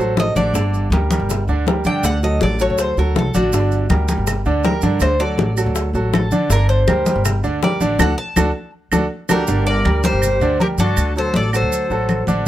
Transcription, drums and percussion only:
0.00 maracas
0.17 high bongo, low bongo, high conga, maracas
0.36 high bongo, high conga, maracas
0.55 high bongo, maracas
0.74 high conga, maracas
0.92 high bongo, high conga, maracas
1.11 high bongo, high conga, maracas
1.30 high bongo, high conga, low conga, maracas
1.48 high bongo, high conga, maracas
1.66 high bongo, low bongo, high conga, maracas
1.84 high conga, maracas
2.04 high bongo, maracas
2.23 high conga, maracas
2.41 high bongo, high conga, maracas
2.59 high bongo, maracas
2.78 high bongo, high conga, maracas
2.97 high bongo, high conga, maracas
3.15 high bongo, low bongo, high conga, maracas
3.34 high conga, maracas
3.53 high bongo, maracas
3.71 high conga, maracas
3.90 high bongo, high conga, claves, maracas
4.08 high bongo, high conga, maracas
4.27 high bongo, high conga, low conga, claves, maracas
4.45 high bongo, high conga, maracas
4.64 high bongo, low bongo, high conga, maracas
4.82 high bongo, high conga, maracas
5.00 high bongo, claves, maracas
5.19 high conga, maracas
5.38 high bongo, high conga, maracas
5.57 high bongo, claves, maracas
5.75 high bongo, high conga, maracas
5.94 high bongo, high conga, maracas
6.13 high bongo, low bongo, high conga, claves, maracas
6.31 high bongo, high conga, maracas
6.50 high bongo, high conga, maracas
6.69 high conga, maracas
6.88 high bongo, high conga, claves, maracas
7.06 high bongo, high conga, maracas
7.25 high bongo, high conga, low conga, claves, maracas
7.44 high bongo, high conga, maracas
7.63 high bongo, low bongo, high conga, maracas
7.81 high bongo, high conga, maracas
7.99 low bongo, high conga, claves, maracas
8.36 low bongo, high conga, claves, maracas
8.92 low bongo, high conga, claves, maracas
9.29 low bongo, high conga, claves, maracas
9.47 high conga, maracas
9.67 high conga, maracas
9.85 high conga, claves, maracas
10.04 high conga, maracas
10.22 high conga, low conga, claves, maracas
10.41 high conga, low conga, maracas
10.60 high conga, maracas
10.78 high conga, maracas
10.97 claves, maracas
11.16 high conga, maracas
11.34 high conga, maracas
11.53 claves, maracas
11.71 high conga, maracas
11.90 high conga, maracas
12.09 high conga, claves, maracas
12.27 high conga, maracas

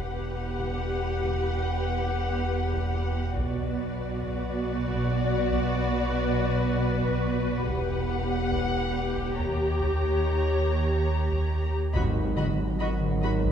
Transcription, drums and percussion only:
0.59 taiko
1.23 taiko
2.73 taiko
3.37 taiko
4.22 taiko
4.87 taiko
5.51 taiko
7.02 taiko
7.66 taiko
8.52 taiko
9.16 taiko
9.80 taiko
11.30 taiko
11.94 taiko
12.37 taiko mid
13.01 taiko mid
13.44 taiko

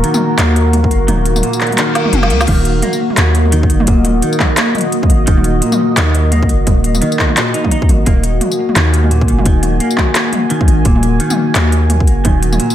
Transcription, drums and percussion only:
0.04 closed hi-hat
0.14 mid tom, tambourine
0.39 clap, closed hi-hat, mid tom
0.56 closed hi-hat
0.73 closed hi-hat, mid tom
0.84 kick
0.91 closed hi-hat
1.08 closed hi-hat, mid tom
1.25 closed hi-hat
1.36 mid tom, tambourine
1.43 closed hi-hat
1.53 tambourine
1.60 clap, closed hi-hat
1.67 closed hi-hat
1.71 closed hi-hat, mid tom
1.78 clap, closed hi-hat
1.95 snare, closed hi-hat
2.06 mid tom
2.13 closed hi-hat, mid tom
2.23 snare
2.30 closed hi-hat, mid tom
2.41 snare, tambourine
2.48 kick, closed hi-hat, mid tom, crash
2.65 closed hi-hat
2.82 closed hi-hat, mid tom
2.93 tambourine
3.10 mid tom
3.17 clap, closed hi-hat
3.35 closed hi-hat
3.45 mid tom
3.52 closed hi-hat
3.63 kick
3.70 closed hi-hat
3.80 mid tom
3.87 kick, closed hi-hat
4.05 closed hi-hat, mid tom
4.22 closed hi-hat
4.33 tambourine
4.40 kick, clap, mid tom
4.57 clap, closed hi-hat
4.75 closed hi-hat, mid tom
4.78 closed hi-hat
4.81 closed hi-hat
4.92 closed hi-hat
5.03 kick, mid tom
5.10 closed hi-hat
5.27 kick, closed hi-hat
5.37 mid tom
5.44 closed hi-hat
5.62 closed hi-hat
5.72 mid tom, tambourine
5.97 clap, closed hi-hat, mid tom
6.15 closed hi-hat
6.32 closed hi-hat, mid tom
6.43 kick
6.49 closed hi-hat
6.67 kick, closed hi-hat, mid tom
6.84 closed hi-hat
6.95 mid tom, tambourine
7.02 closed hi-hat
7.12 tambourine
7.19 kick, clap
7.30 mid tom
7.37 clap, closed hi-hat
7.54 closed hi-hat
7.64 kick, mid tom
7.71 closed hi-hat
7.82 kick
7.89 closed hi-hat, mid tom
8.06 kick, closed hi-hat, mid tom
8.24 closed hi-hat
8.41 closed hi-hat, mid tom
8.52 tambourine
8.69 mid tom
8.76 clap, closed hi-hat
8.94 closed hi-hat
9.04 mid tom
9.11 closed hi-hat
9.21 kick
9.28 closed hi-hat
9.39 mid tom
9.46 kick, closed hi-hat
9.63 closed hi-hat, mid tom
9.80 closed hi-hat
9.91 tambourine
9.98 kick, clap, mid tom
10.15 clap, closed hi-hat
10.33 closed hi-hat, mid tom
10.50 closed hi-hat
10.61 kick, mid tom
10.68 closed hi-hat
10.85 kick, closed hi-hat
10.96 mid tom
11.03 closed hi-hat
11.20 closed hi-hat
11.30 mid tom, tambourine
11.55 clap, closed hi-hat, mid tom
11.72 closed hi-hat
11.90 closed hi-hat, mid tom
12.00 kick
12.07 closed hi-hat
12.25 kick, closed hi-hat, mid tom
12.43 closed hi-hat
12.53 mid tom, tambourine
12.60 closed hi-hat
12.70 tambourine

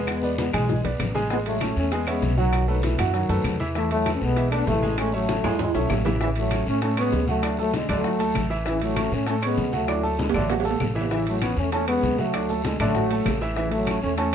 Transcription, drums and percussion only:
0.07 high bongo, high conga, high timbale, long guiro, claves, maracas
0.23 high bongo, high conga, maracas
0.38 high bongo, high conga, high timbale, short guiro, maracas
0.53 high bongo, high conga, low conga, high timbale, short guiro, claves, maracas
0.69 high bongo, high conga, low conga, long guiro, maracas
0.84 low bongo, high conga, high timbale
1.00 low bongo, high conga, high timbale, short guiro, claves, maracas
1.15 low bongo, high conga, short guiro, maracas
1.30 high bongo, long guiro, maracas
1.46 high bongo, high conga, high timbale
1.61 high bongo, high conga, high timbale, short guiro, claves, maracas
1.76 high bongo, high conga, short guiro, maracas
1.91 high bongo, high conga, high timbale, long guiro, maracas
2.07 high bongo, high conga, high timbale, claves
2.22 high bongo, low bongo, high conga, short guiro, maracas
2.37 high conga, short guiro, maracas
2.53 high bongo, high conga, high timbale, long guiro, claves, maracas
2.68 high bongo, high conga
2.83 high bongo, high conga, high timbale, short guiro, maracas
2.99 high bongo, high conga, low conga, high timbale, short guiro, claves, maracas
3.14 high bongo, high conga, long guiro, maracas
3.29 high bongo, high conga, high timbale, maracas
3.44 high bongo, low bongo, high conga, high timbale, short guiro, claves, maracas
3.60 high conga, short guiro, maracas
3.75 high bongo, high conga, long guiro, maracas
3.91 high bongo, high conga, high timbale, maracas
4.06 high bongo, high conga, high timbale, short guiro, claves, maracas
4.21 high bongo, high conga, short guiro, maracas
4.36 high bongo, high timbale, long guiro, maracas
4.51 high bongo, high conga, high timbale, claves
4.67 high bongo, low bongo, high conga, low timbale, short guiro, maracas
4.83 high conga, short guiro, maracas
4.98 high bongo, high timbale, long guiro, claves, maracas
5.13 high bongo, high conga
5.29 high bongo, high conga, high timbale, short guiro, maracas
5.44 high bongo, high conga, low conga, high timbale, short guiro, claves, maracas
5.59 high bongo, high conga, low conga, high timbale, maracas
5.75 high bongo, high conga, maracas
5.90 low bongo, high conga, low timbale, short guiro, claves, maracas
6.05 low bongo, high conga, low timbale, short guiro, maracas
6.21 high bongo, high conga, long guiro, maracas
6.36 high bongo, high conga, high timbale
6.51 high bongo, high conga, high timbale, short guiro, claves, maracas
6.66 high bongo, high conga, short guiro, maracas
6.81 high bongo, high conga, high timbale, long guiro, maracas
6.97 high bongo, high conga, high timbale, claves, maracas
7.12 high bongo, low bongo, high conga, low timbale, short guiro, maracas
7.28 high conga, short guiro, maracas
7.43 high bongo, high conga, high timbale, long guiro, claves, maracas
7.58 high bongo, high conga
7.73 high bongo, high conga, high timbale, short guiro, maracas
7.89 high bongo, high conga, low conga, high timbale, short guiro, claves, maracas
8.04 high bongo, high conga, long guiro, maracas
8.19 high bongo, high conga, high timbale
8.35 high bongo, low bongo, high conga, high timbale, short guiro, claves, maracas
8.50 short guiro, maracas
8.66 high bongo, high conga, long guiro, maracas
8.81 high bongo, high conga, high timbale
8.96 high bongo, high conga, high timbale, short guiro, claves, maracas
9.11 high bongo, high conga, short guiro, maracas
9.27 high bongo, high conga, high timbale, long guiro, maracas
9.42 high bongo, high conga, high timbale, claves, maracas
9.58 high bongo, low bongo, high conga, short guiro, maracas
9.73 high conga, short guiro, maracas
9.88 high bongo, high timbale, long guiro, claves, maracas
10.03 high bongo, high conga
10.19 high bongo, high conga, short guiro, maracas
10.29 low timbale
10.34 high bongo, high conga, low conga, short guiro, claves, maracas
10.40 low timbale
10.49 high bongo, high conga, low timbale, long guiro, maracas
10.60 low timbale
10.65 high bongo, high conga, maracas
10.71 low timbale
10.80 high bongo, low bongo, high conga, low timbale, short guiro, claves, maracas
10.95 high conga, short guiro, maracas
11.01 low timbale
11.11 high bongo, high conga, long guiro, maracas
11.26 high bongo, high conga, high timbale
11.41 high bongo, high conga, high timbale, short guiro, claves, maracas
11.57 high bongo, high conga, short guiro, maracas
11.72 high bongo, high conga, high timbale, long guiro, maracas
11.88 high bongo, high conga, high timbale, claves
12.03 high bongo, low bongo, high conga, short guiro, maracas
12.18 high conga, short guiro, maracas
12.33 high bongo, high timbale, long guiro, claves, maracas
12.49 high bongo, high conga, maracas
12.64 high bongo, high conga, high timbale, short guiro, maracas
12.79 high bongo, high conga, low conga, high timbale, short guiro, claves, maracas
12.95 high bongo, high conga, low conga, long guiro, maracas
13.11 high bongo, high conga, high timbale
13.25 high bongo, low bongo, high conga, high timbale, low timbale, short guiro, claves, maracas
13.41 short guiro, maracas
13.56 high bongo, high conga, long guiro, maracas
13.71 high bongo, high conga, high timbale
13.87 high bongo, high conga, high timbale, short guiro, claves, maracas
14.02 high bongo, high conga, short guiro, maracas
14.17 high bongo, high conga, high timbale, long guiro, maracas

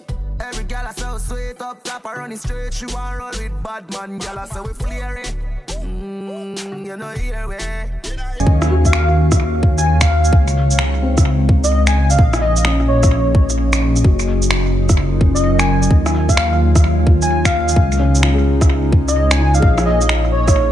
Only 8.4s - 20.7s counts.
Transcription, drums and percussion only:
8.47 kick
8.62 cross-stick, shaker
8.85 kick, shaker
8.93 finger snap
9.32 kick, cross-stick, shaker
9.63 kick
9.78 shaker
10.01 finger snap, kick, shaker
10.25 shaker
10.33 kick
10.48 shaker
10.71 shaker
10.79 finger snap
11.18 kick, cross-stick, shaker
11.49 kick
11.64 shaker
11.87 finger snap, shaker
12.10 shaker
12.19 kick
12.33 cross-stick, shaker
12.57 shaker
12.65 finger snap
13.03 kick, cross-stick, shaker
13.35 kick
13.50 shaker
13.73 finger snap, shaker
13.96 shaker
14.04 kick
14.19 shaker
14.42 shaker
14.51 finger snap
14.89 kick, cross-stick, shaker
15.21 kick
15.36 shaker
15.59 finger snap, shaker
15.83 shaker
15.91 kick
16.06 cross-stick, shaker
16.29 kick, shaker
16.37 finger snap
16.75 kick, cross-stick, shaker
17.07 kick
17.22 shaker
17.45 finger snap, kick, shaker
17.69 shaker
17.76 kick
17.92 shaker
18.15 shaker
18.23 finger snap
18.61 kick, cross-stick, shaker
18.92 kick
19.08 shaker
19.31 finger snap, shaker
19.55 shaker
19.62 kick
19.78 cross-stick, shaker
20.01 shaker
20.09 finger snap
20.48 kick, cross-stick, shaker

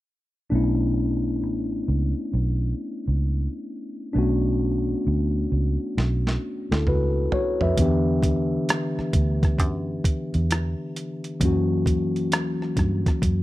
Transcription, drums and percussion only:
5.98 snare
6.27 snare
6.72 snare
6.87 mid tom
7.32 floor tom
7.61 floor tom
7.77 kick, closed hi-hat
8.23 kick, closed hi-hat
8.69 cross-stick, closed hi-hat
8.99 cross-stick
9.13 kick, closed hi-hat
9.43 kick, cross-stick, closed hi-hat
9.58 kick, closed hi-hat
10.04 kick, closed hi-hat
10.34 closed hi-hat
10.51 cross-stick, closed hi-hat
10.96 closed hi-hat
11.24 closed hi-hat
11.41 kick, closed hi-hat
11.86 kick, closed hi-hat
12.16 closed hi-hat
12.32 cross-stick, closed hi-hat
12.62 cross-stick
12.77 kick, cross-stick, closed hi-hat
13.06 kick, cross-stick, closed hi-hat
13.22 kick, closed hi-hat

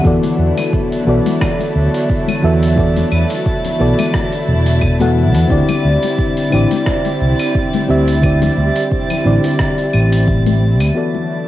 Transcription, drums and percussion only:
0.05 kick, shaker
0.23 open hi-hat, muted conga, low conga, shaker
0.58 open hi-hat, muted conga, claves, shaker
0.73 kick, shaker
0.92 open hi-hat, shaker
1.26 open hi-hat, high conga, shaker
1.41 kick, cross-stick, claves, shaker
1.60 open hi-hat, muted conga, shaker
1.94 open hi-hat, shaker
2.10 kick, shaker
2.28 open hi-hat, high conga, claves, shaker
2.63 open hi-hat, shaker
2.78 kick, shaker
2.97 open hi-hat, muted conga, low conga, shaker
3.12 claves
3.30 open hi-hat, shaker
3.46 kick, shaker
3.65 open hi-hat, low conga, shaker
3.99 open hi-hat, high conga, claves, shaker
4.14 kick, cross-stick, shaker
4.33 open hi-hat, shaker
4.66 open hi-hat, shaker
4.82 kick, claves, shaker
5.01 open hi-hat, high conga, shaker
5.35 open hi-hat, shaker
5.50 kick, shaker
5.69 open hi-hat, muted conga, low conga, claves, shaker
6.03 open hi-hat, muted conga, shaker
6.18 kick, shaker
6.37 open hi-hat, shaker
6.52 claves
6.71 open hi-hat, high conga, shaker
6.86 kick, cross-stick, shaker
7.05 open hi-hat, muted conga, shaker
7.39 open hi-hat, claves, shaker
7.55 kick, shaker
7.73 open hi-hat, high conga, shaker
8.07 open hi-hat, shaker
8.23 kick, claves, shaker
8.42 open hi-hat, muted conga, low conga, shaker
8.75 open hi-hat, shaker
8.91 kick, shaker
9.10 open hi-hat, low conga, claves, shaker
9.44 open hi-hat, muted conga, high conga, shaker
9.59 kick, cross-stick, shaker
9.78 open hi-hat, shaker
9.93 claves
10.12 open hi-hat, shaker
10.27 kick, shaker
10.46 open hi-hat, high conga, shaker
10.80 open hi-hat, claves, shaker
11.15 muted conga, low conga

